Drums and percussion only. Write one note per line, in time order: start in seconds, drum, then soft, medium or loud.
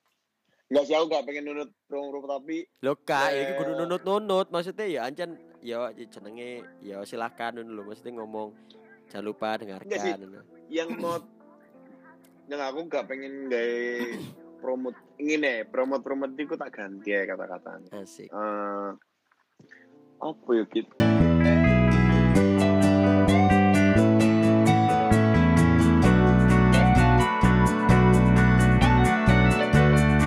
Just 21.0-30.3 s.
22.35 shaker medium
22.59 shaker medium
22.82 shaker medium
23.28 shaker medium
23.51 shaker medium
23.75 shaker medium
23.98 shaker medium
24.21 shaker medium
24.43 shaker medium
24.66 shaker medium
24.89 shaker medium
25.12 shaker loud
25.58 shaker loud
25.81 shaker medium
26.05 shaker medium
26.39 shaker soft
26.50 shaker medium
26.73 shaker medium
26.85 shaker soft
26.98 shaker medium
27.21 shaker loud
27.44 shaker medium
27.66 shaker loud
27.79 shaker soft
27.90 shaker medium
28.14 shaker loud
28.25 shaker soft
28.37 shaker medium
28.60 shaker loud
28.71 shaker soft
28.82 shaker medium
29.05 shaker loud
29.28 shaker medium
29.51 shaker medium
29.63 shaker soft
29.74 shaker medium
29.97 shaker medium
30.09 shaker soft
30.20 shaker medium